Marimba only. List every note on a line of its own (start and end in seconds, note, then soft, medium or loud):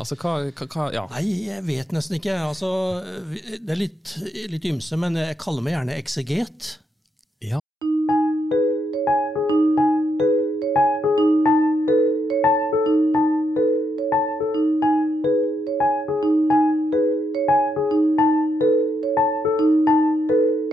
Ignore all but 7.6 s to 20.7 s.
7.82 8.00 D#4 medium
8.10 8.28 D#4 soft
8.52 8.70 G#4 soft
8.93 9.12 C#5 soft
9.49 9.68 D#4 medium
9.78 9.96 D#4 soft
10.20 10.38 G#4 soft
10.62 10.80 C#5 soft
11.18 11.36 D#4 medium
11.46 11.64 D#4 medium
11.88 12.06 A4 medium
12.30 12.48 C#5 medium
12.86 13.04 D#4 medium
13.14 13.32 D#4 soft
13.56 13.74 A4 soft
13.98 14.16 C#5 soft
14.54 14.73 D#4 medium
14.82 15.01 D#4 soft
15.25 15.43 G#4 soft
15.67 15.85 C#5 soft
16.23 16.41 D#4 medium
16.51 16.69 D#4 soft
16.92 17.11 G#4 soft
17.35 17.53 C#5 soft
17.91 18.09 D#4 medium
18.19 18.37 D#4 soft
18.61 18.79 A4 medium
19.03 19.21 C#5 soft
19.59 19.77 D#4 medium
19.87 20.05 D#4 medium
20.29 20.47 A4 medium